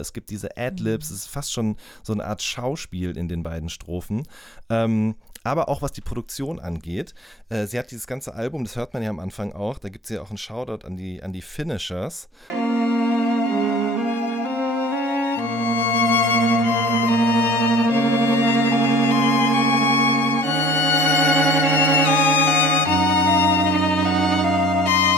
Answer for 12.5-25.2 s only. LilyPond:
<<
  \new Staff \with { instrumentName = "Violin" } { \time 3/4 \key bes \minor \tempo 4 = 72 bes''4. aes''8 bes''4 | des'''4. c'''8 bes''4 | f''4. c'''8 des'''4 | ges'''4. f'''8 ees'''4 |
bes''4. r4 c'''8 | }
  \new Staff \with { instrumentName = "Violin" } { \time 3/4 \key bes \minor f''2~ f''8. r16 | f''2 ees''4 | des''8 bes''8 aes''2 | ges''2 aes''8 ges''8 |
ges''8 f''8 ees''8 ges''8 f''8 ees''8 | }
  \new Staff \with { instrumentName = "Viola" } { \time 3/4 \key bes \minor bes4 aes8 bes8 c'8 des'8 | bes2.~ | bes2. | des'2. |
ees'2. | }
  \new Staff \with { instrumentName = "Cello" } { \clef bass \time 3/4 \key bes \minor des'2 r4 | bes,2. | des2. | ees2. |
ges,2. | }
>>